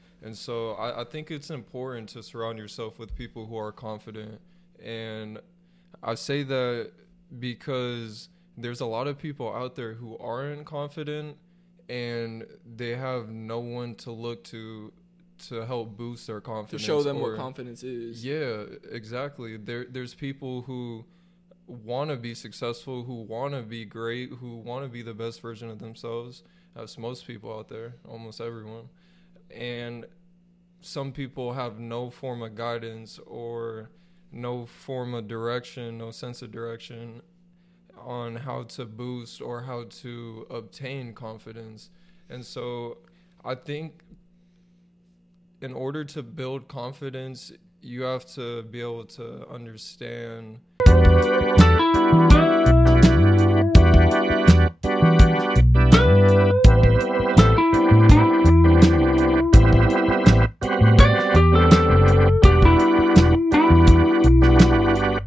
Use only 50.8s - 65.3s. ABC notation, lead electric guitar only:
X:1
M:4/4
L:1/16
Q:1/4=83
K:Em
V:1 name="Lead electric guitar"
B4 A E3 E8- | E4 z8 B4- | B4 A E3 E8- | E4 z4 d2 G A A4 |
G E4- E E8 z2 |]